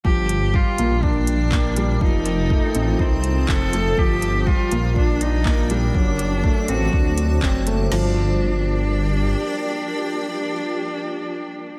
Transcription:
0.04 G1 F3 F4 G4 A#4 G5 D6, kick
0.29 closed hi-hat
0.54 G3 F4, kick
0.78 A#1 A#3, closed hi-hat
1.03 D4, kick
1.27 closed hi-hat
1.52 A#3, kick, clap
1.76 G3, closed hi-hat
2.01 F1 F3 D#4 C5 A5 D#6, kick
2.26 closed hi-hat
2.50 A3, kick
2.75 A1 C4, closed hi-hat
2.99 C2 C4 D#4, kick
3.24 closed hi-hat
3.48 F1 C4 A4, kick, clap
3.73 A3, closed hi-hat
3.98 G1 F3 F4 G4 A#4 G5 D6, kick
4.22 closed hi-hat
4.47 G3 F4, kick
4.71 A#1 A#3, closed hi-hat
4.96 D4, kick
5.21 D#4, closed hi-hat
5.45 A#3, kick, clap
5.70 G3 D4, closed hi-hat
5.94 F#1 F#3 F#4 C5 A5, kick
6.19 closed hi-hat
6.44 A3, kick
6.68 A1 C4 F#4, closed hi-hat
6.93 D2 D4, kick
7.18 closed hi-hat
7.42 F#1 C4, kick, clap
7.67 A3, closed hi-hat
7.91 G1 F3 D4 F4 G4 A#4 D5 G5, snare, crash

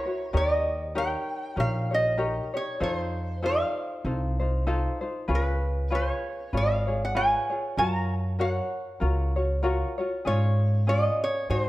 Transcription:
Already playing: C#5
0.05 E4 F#4 C#5
0.33 D#2 D#4 G4 A#4 C#5 D#5
0.95 D#4 G4 A#4 C#5 G5
1.56 A#1 D#4 G4 A#4 C#5 F5
1.91 D#4 G4 C#5 D#5
2.18 D#4 G4 A#4 C#5
2.54 D#4 G4 C#5
2.80 F2 D#4 F4 A4 C5 C#5
2.95 C5
3.42 D#4 F4 A4 C5 F5
4.05 C2 D#4 F4 A4 C5
4.40 D#4 F4 C5
4.67 D#4 F4 A4 C5
5.01 D#4 F4 C5
5.28 C#2 F4 G#4 B4 C#5
5.35 B4
5.90 F4 G#4 B4 C#5
5.95 C#5
6.53 G#1 F4 G#4 B4 C#5
6.57 F5
6.87 F4 G#4 C#5
7.05 F#5
7.15 F4 G#4 B4 C#5 G#5
7.50 F4 G#4 C#5
7.77 F#2 F4 F#4 A#4 C#5 A#5
8.39 F#4 A#4 C#5 F#5
9.00 C#2 F4 F#4 A#4 C#5
9.36 F4 F#4 C#5
9.63 F4 F#4 A#4 C#5
9.98 F4 F#4 C#5
10.25 G#2 C#4 F4 G#4 C#5
10.87 C#4 F4 G#4 C#5 D#5
11.24 C#5
11.50 G#2 D#4 F#4 G#4 C5

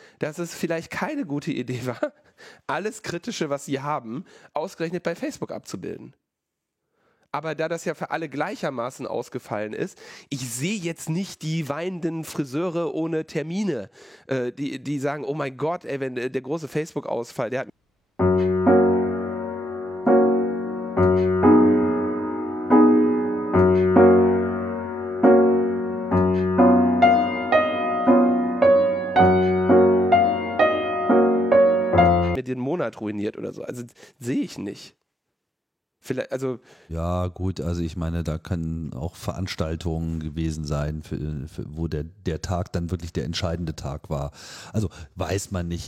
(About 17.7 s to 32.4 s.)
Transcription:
18.19 F#2
18.66 A#3 C#4 F#4
20.06 A#3 C#4 F#4
20.97 F#2
21.43 B3 D#4 G#4
22.70 B3 D#4 G#4
23.54 F#2
23.96 A#3 C#4 F#4
25.23 A#3 C#4 F#4
26.11 F#2
26.58 B3 C#4 F4
27.02 F5
27.52 D#5
28.07 B3 C#4 F4
28.62 C#5
29.16 F#2 F#5
29.69 A#3 C#4 F#4
30.12 F5
30.59 D#5
31.09 A#3 C#4 F#4
31.52 C#5
31.93 F2
31.98 F5

